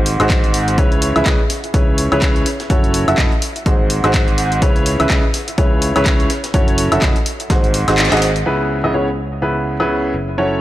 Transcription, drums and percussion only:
0.06 closed hi-hat medium
0.06 open hi-hat loud
0.20 closed hi-hat medium
0.20 high woodblock medium
0.30 kick loud
0.30 snare loud
0.30 clap loud
0.30 closed hi-hat medium
0.44 closed hi-hat soft
0.54 closed hi-hat medium
0.54 open hi-hat loud
0.68 closed hi-hat soft
0.78 kick loud
0.78 closed hi-hat medium
0.92 closed hi-hat soft
1.02 closed hi-hat medium
1.02 open hi-hat loud
1.16 closed hi-hat medium
1.16 high woodblock medium
1.26 kick loud
1.26 snare loud
1.26 clap loud
1.26 closed hi-hat medium
1.50 snare medium
1.50 closed hi-hat medium
1.50 open hi-hat loud
1.64 closed hi-hat soft
1.74 kick loud
1.74 closed hi-hat medium
1.98 closed hi-hat medium
1.98 open hi-hat loud
2.12 closed hi-hat medium
2.12 high woodblock medium
2.22 kick loud
2.22 snare loud
2.22 clap loud
2.22 closed hi-hat medium
2.36 closed hi-hat soft
2.46 snare soft
2.46 closed hi-hat medium
2.46 open hi-hat loud
2.60 snare medium
2.60 closed hi-hat soft
2.70 kick loud
2.70 closed hi-hat medium
2.84 closed hi-hat soft
2.94 closed hi-hat medium
2.94 open hi-hat loud
3.08 closed hi-hat soft
3.08 closed hi-hat medium
3.08 high woodblock medium
3.18 kick loud
3.18 snare loud
3.18 clap loud
3.18 closed hi-hat medium
3.32 closed hi-hat soft
3.42 closed hi-hat medium
3.42 open hi-hat loud
3.56 closed hi-hat soft
3.66 kick loud
3.66 closed hi-hat medium
3.90 closed hi-hat medium
3.90 open hi-hat loud
4.04 closed hi-hat medium
4.04 high woodblock medium
4.14 kick loud
4.14 snare loud
4.14 clap loud
4.14 closed hi-hat medium
4.28 closed hi-hat soft
4.38 closed hi-hat medium
4.38 open hi-hat loud
4.52 closed hi-hat medium
4.62 kick loud
4.62 closed hi-hat medium
4.76 closed hi-hat soft
4.86 closed hi-hat medium
4.86 open hi-hat loud
5.00 closed hi-hat medium
5.00 high woodblock medium
5.10 kick loud
5.10 snare loud
5.10 clap loud
5.10 closed hi-hat medium
5.34 snare medium
5.34 closed hi-hat medium
5.34 open hi-hat loud
5.48 closed hi-hat medium
5.58 kick loud
5.58 closed hi-hat medium
5.82 closed hi-hat medium
5.82 open hi-hat medium
5.96 closed hi-hat medium
5.96 high woodblock medium
6.06 kick loud
6.06 snare loud
6.06 clap loud
6.06 closed hi-hat medium
6.20 closed hi-hat soft
6.30 snare soft
6.30 closed hi-hat medium
6.30 open hi-hat loud
6.44 snare medium
6.44 closed hi-hat medium
6.54 kick loud
6.54 closed hi-hat medium
6.68 closed hi-hat soft
6.78 closed hi-hat medium
6.78 open hi-hat loud
6.92 closed hi-hat medium
6.92 closed hi-hat soft
6.92 high woodblock medium
7.02 kick loud
7.02 snare loud
7.02 clap loud
7.02 closed hi-hat medium
7.16 closed hi-hat soft
7.26 closed hi-hat medium
7.26 open hi-hat loud
7.40 closed hi-hat medium
7.50 kick loud
7.50 snare loud
7.50 closed hi-hat medium
7.64 closed hi-hat soft
7.74 snare soft
7.74 closed hi-hat medium
7.74 open hi-hat loud
7.88 snare loud
7.88 closed hi-hat medium
7.88 high woodblock medium
7.98 snare medium
7.98 clap loud
7.98 closed hi-hat medium
8.05 snare medium
8.05 closed hi-hat medium
8.12 snare medium
8.12 closed hi-hat soft
8.12 closed hi-hat medium
8.17 snare medium
8.17 closed hi-hat medium
8.22 snare loud
8.22 closed hi-hat medium
8.22 open hi-hat loud
8.36 closed hi-hat medium
8.84 high woodblock medium
9.80 high woodblock medium

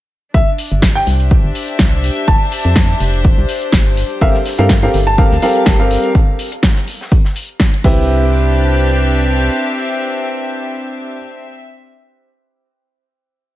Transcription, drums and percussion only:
0.34 kick loud
0.34 closed hi-hat soft
0.58 open hi-hat loud
0.71 closed hi-hat medium
0.82 kick loud
0.82 snare loud
0.82 closed hi-hat soft
1.07 open hi-hat medium
1.20 closed hi-hat medium
1.31 kick loud
1.31 closed hi-hat soft
1.55 open hi-hat medium
1.68 closed hi-hat medium
1.79 kick loud
1.79 snare loud
1.79 closed hi-hat medium
2.04 open hi-hat medium
2.17 closed hi-hat medium
2.28 kick loud
2.28 closed hi-hat soft
2.52 open hi-hat loud
2.65 closed hi-hat medium
2.76 kick loud
2.76 snare loud
2.76 closed hi-hat soft
3.00 open hi-hat medium
3.13 closed hi-hat medium
3.24 kick loud
3.24 closed hi-hat soft
3.49 open hi-hat loud
3.62 closed hi-hat medium
3.72 kick loud
3.72 snare loud
3.72 closed hi-hat soft
3.97 open hi-hat medium
4.10 closed hi-hat medium
4.21 kick loud
4.21 closed hi-hat soft
4.21 tambourine medium
4.34 snare soft
4.46 snare medium
4.46 open hi-hat loud
4.46 tambourine medium
4.58 closed hi-hat medium
4.69 kick loud
4.69 snare loud
4.69 closed hi-hat soft
4.69 tambourine medium
4.82 closed hi-hat soft
4.93 open hi-hat medium
4.93 tambourine medium
5.07 closed hi-hat medium
5.18 kick loud
5.18 closed hi-hat soft
5.18 tambourine medium
5.31 snare soft
5.42 open hi-hat loud
5.42 tambourine medium
5.55 closed hi-hat medium
5.66 kick loud
5.66 snare loud
5.66 closed hi-hat soft
5.66 tambourine medium
5.91 open hi-hat loud
5.91 tambourine medium
6.04 closed hi-hat medium
6.15 kick loud
6.15 closed hi-hat soft
6.15 tambourine medium
6.39 open hi-hat loud
6.39 tambourine medium
6.52 closed hi-hat soft
6.52 closed hi-hat medium
6.63 kick loud
6.63 snare loud
6.63 closed hi-hat soft
6.63 tambourine medium
6.76 snare medium
6.88 open hi-hat medium
6.88 tambourine medium
7.00 snare medium
7.00 closed hi-hat medium
7.12 kick loud
7.12 closed hi-hat soft
7.12 tambourine medium
7.25 snare soft
7.36 open hi-hat loud
7.36 tambourine medium
7.49 closed hi-hat medium
7.60 kick loud
7.60 snare loud
7.60 closed hi-hat soft
7.60 tambourine medium
7.73 closed hi-hat soft
7.84 kick loud
7.84 crash medium

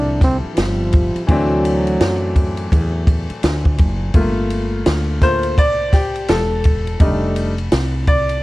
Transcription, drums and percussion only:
0.21 kick medium
0.21 snare soft
0.21 ride medium
0.57 snare loud
0.57 hi-hat pedal soft
0.57 ride medium
0.93 kick medium
0.93 ride medium
1.16 ride soft
1.28 kick loud
1.28 ride medium
1.65 ride medium
1.87 ride soft
2.01 snare loud
2.01 hi-hat pedal medium
2.01 ride medium
2.36 kick medium
2.36 ride medium
2.57 ride soft
2.72 kick medium
2.72 ride medium
3.07 kick medium
3.07 ride medium
3.30 ride soft
3.43 snare loud
3.43 hi-hat pedal medium
3.43 ride medium
3.65 kick medium
3.78 kick medium
3.78 ride medium
4.14 kick loud
4.14 ride medium
4.50 ride medium
4.86 snare loud
4.86 hi-hat pedal medium
4.86 ride medium
5.22 kick medium
5.22 snare soft
5.22 ride medium
5.43 ride soft
5.58 kick medium
5.58 ride medium
5.93 kick medium
5.93 snare soft
5.93 ride medium
6.16 ride soft
6.28 snare loud
6.28 hi-hat pedal medium
6.28 ride medium
6.64 kick medium
6.64 ride medium
6.87 ride soft
7.00 kick loud
7.00 ride medium
7.36 ride medium
7.58 ride soft
7.72 snare loud
7.72 hi-hat pedal medium
7.72 ride medium
8.07 kick medium
8.07 ride medium
8.29 ride soft

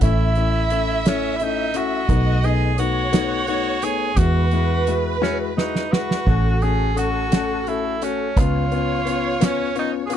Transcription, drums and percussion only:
0.01 kick loud
0.01 closed hi-hat medium
0.35 closed hi-hat soft
0.70 closed hi-hat medium
1.05 snare loud
1.05 closed hi-hat medium
1.40 closed hi-hat medium
1.74 closed hi-hat medium
2.09 kick loud
2.09 closed hi-hat medium
2.44 closed hi-hat soft
2.78 closed hi-hat medium
3.13 snare loud
3.13 closed hi-hat loud
3.47 closed hi-hat medium
3.82 closed hi-hat medium
4.17 kick loud
4.17 closed hi-hat medium
4.51 closed hi-hat soft
4.87 closed hi-hat medium
5.23 snare medium
5.58 snare medium
5.75 snare medium
5.93 snare loud
6.11 snare medium
6.27 kick loud
6.27 splash medium
6.62 closed hi-hat soft
6.97 closed hi-hat medium
7.32 snare loud
7.32 closed hi-hat medium
7.67 closed hi-hat medium
8.02 closed hi-hat medium
8.37 kick loud
8.37 closed hi-hat medium
8.72 closed hi-hat soft
9.07 closed hi-hat medium
9.41 snare loud
9.41 closed hi-hat loud
9.76 closed hi-hat medium
10.10 closed hi-hat medium

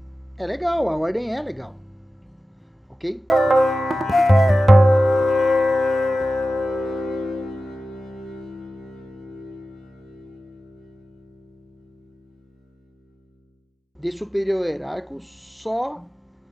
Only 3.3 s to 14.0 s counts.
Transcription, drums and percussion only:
3.32 tabla na medium
3.51 tabla na medium
3.91 tabla te medium
4.01 tabla te medium
4.09 tabla ke medium
4.19 tabla te medium
4.29 tabla na medium
4.29 tabla ge medium
4.49 tabla ge medium
4.68 tabla na loud
4.68 tabla ge loud

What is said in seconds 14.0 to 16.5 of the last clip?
De superior hierárquico, só.